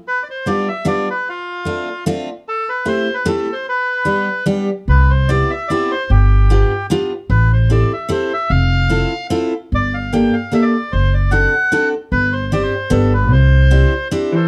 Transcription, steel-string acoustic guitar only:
X:1
M:3/4
L:1/8
Q:"Swing" 1/4=150
K:Gmix
V:1 name="Steel-string acoustic guitar"
z2 [G,B,DF] z [G,B,DF] z | z2 [A,CDF] z [A,CDF] z | z2 [A,CEG] z [A,CEG] z | z2 [G,B,DG] z [G,B,DG] z |
z2 [B,CEG] z [B,CEG] z | z2 [B,DFG] z [B,DFG] z | z2 [CEGA] z [CEGA] z | z2 [CEFA] z [CEFA] z |
z2 [_B,DGA] z [B,DGA] z | z2 [CD^FA] z [CDFA] z | z2 [CDGc] z [B,DGA] z | z2 [CDEG] z [CDEG] z |]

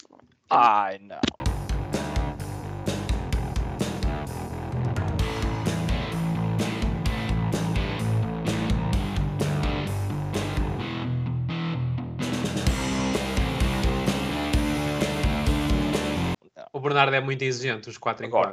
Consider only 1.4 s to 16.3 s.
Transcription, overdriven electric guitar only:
X:1
M:4/4
L:1/8
Q:1/4=129
K:Am
V:1 name="Overdriven electric guitar" clef=bass
z8 | z8 | [A,,E,A,] [A,,E,] [A,,E,] [A,,E,A,] [A,,E,] [A,,E,] [A,,E,A,] [A,,E,] | [A,,E,A,] [A,,E,] [A,,E,] [A,,E,A,] [A,,E,] [A,,E,] [A,,E,A,] [A,,E,] |
[G,,D,G,] [G,,D,] [G,,D,] [G,,D,G,] [G,,D,] [G,,D,] [G,,D,G,] [G,,D,] | [E,,B,,E,] [E,,B,,] [E,,B,,] [E,,B,,E,] [E,,B,,] [E,,B,,] [E,,B,,E,] [E,,B,,] | [C,G,C]2 [C,G,C] [C,G,C] [C,G,C]2 [C,G,C] [D,A,D] | [D,A,D]2 [D,A,D] [D,A,D] [D,A,D]2 [D,A,D] [F,,C,F,] |]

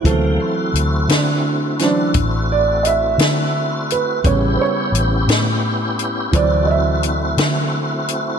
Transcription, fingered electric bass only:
X:1
M:12/8
L:1/8
Q:3/8=57
K:D
V:1 name="Fingered electric bass" clef=bass
D,, z D,, D,3 A,,,3 D,3 | A,,, z A,,, A,,3 D,,3 D,3 |]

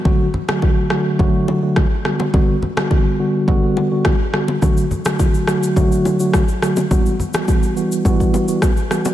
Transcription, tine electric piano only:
X:1
M:4/4
L:1/16
Q:1/4=105
K:D
V:1 name="Tine electric piano" clef=bass
[D,F,A,F]2 z [D,F,A,F]3 [D,F,A,F]2 [D,F,A,F]3 [D,F,A,F] z2 [D,G,B,F]2 | [D,G,B,F]2 z [D,G,B,F]3 [D,G,B,F]2 [D,G,B,F]3 [D,G,B,F] z2 [D,G,B,F]2 | [D,F,A,F]2 z [D,F,A,F]3 [D,F,A,F]2 [D,F,A,F]3 [D,F,A,F] z2 [D,F,A,F]2 | [E,G,B,F]2 z [E,G,B,F]3 [E,G,B,F]2 [E,G,B,F]3 [E,G,B,F] z2 [E,G,B,F]2 |]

